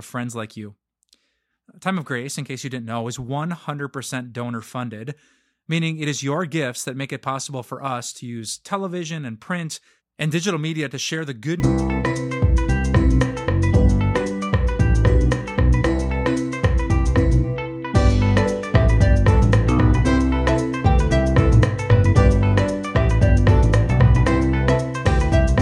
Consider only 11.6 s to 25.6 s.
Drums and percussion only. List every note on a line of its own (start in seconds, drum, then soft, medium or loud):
11.63 shaker medium
11.78 shaker medium
12.05 cross-stick medium
12.05 shaker soft
12.16 shaker medium
12.31 shaker soft
12.42 kick medium
12.57 shaker medium
12.69 shaker medium
12.84 shaker medium
12.94 kick medium
12.94 cross-stick medium
12.94 shaker soft
13.10 shaker soft
13.21 cross-stick loud
13.21 shaker medium
13.37 shaker medium
13.48 cross-stick medium
13.62 shaker medium
13.74 kick loud
13.74 shaker medium
13.89 shaker medium
14.15 cross-stick medium
14.15 shaker soft
14.26 shaker medium
14.42 shaker soft
14.53 kick medium
14.53 cross-stick loud
14.67 shaker medium
14.79 kick medium
14.79 shaker medium
14.95 shaker medium
15.05 kick medium
15.05 cross-stick medium
15.05 shaker soft
15.21 shaker soft
15.31 cross-stick loud
15.31 shaker medium
15.47 shaker medium
15.58 kick medium
15.58 cross-stick medium
15.73 shaker medium
15.84 cross-stick loud
15.84 shaker medium
15.99 shaker medium
16.26 cross-stick medium
16.26 shaker soft
16.37 shaker medium
16.52 shaker soft
16.63 kick medium
16.63 cross-stick loud
16.63 shaker medium
16.78 shaker medium
16.90 kick medium
16.90 shaker medium
17.06 shaker medium
17.16 kick medium
17.16 cross-stick medium
17.16 shaker soft
17.32 shaker soft
17.95 kick loud
17.95 crash loud
17.95 shaker medium
18.10 shaker medium
18.37 cross-stick loud
18.37 shaker soft
18.48 shaker medium
18.63 shaker medium
18.74 kick loud
18.74 cross-stick loud
18.89 shaker medium
19.00 kick medium
19.00 shaker medium
19.16 shaker medium
19.26 kick medium
19.26 cross-stick medium
19.26 shaker medium
19.42 mid tom loud
19.42 shaker medium
19.53 cross-stick loud
19.53 shaker medium
19.68 shaker medium
19.79 kick medium
19.79 cross-stick medium
19.79 mid tom loud
19.94 shaker medium
20.05 shaker medium
20.20 shaker medium
20.47 cross-stick loud
20.47 shaker medium
20.58 shaker medium
20.73 shaker medium
20.84 kick loud
20.99 shaker medium
21.11 shaker medium
21.26 shaker medium
21.36 kick medium
21.36 cross-stick medium
21.36 shaker soft
21.52 mid tom loud
21.52 shaker medium
21.63 cross-stick loud
21.63 shaker medium
21.79 shaker medium
21.90 cross-stick medium
21.90 mid tom loud
22.04 shaker medium
22.16 kick loud
22.16 shaker medium
22.31 shaker medium
22.57 cross-stick loud
22.57 shaker soft
22.68 shaker medium
22.84 shaker medium
22.95 kick loud
22.95 cross-stick loud
23.09 shaker medium
23.21 kick loud
23.21 shaker medium
23.37 shaker medium
23.47 kick loud
23.47 cross-stick loud
23.47 shaker soft
23.63 mid tom loud
23.63 shaker medium
23.73 cross-stick loud
23.73 shaker medium
23.89 shaker medium
24.00 kick medium
24.00 cross-stick medium
24.00 mid tom loud
24.15 shaker medium
24.26 cross-stick loud
24.26 shaker medium
24.42 shaker medium
24.68 cross-stick loud
24.68 shaker soft
24.79 shaker medium
24.94 shaker medium
25.05 kick loud
25.05 cross-stick loud
25.05 open hi-hat medium
25.05 shaker medium
25.20 shaker medium
25.32 kick medium
25.32 shaker medium
25.47 shaker medium
25.58 kick loud
25.58 cross-stick medium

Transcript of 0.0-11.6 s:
friends like you. Time of Grace, in case you didn't know, is 100% donor funded, meaning it is your gifts that make it possible for us to use television and print and digital media to share the good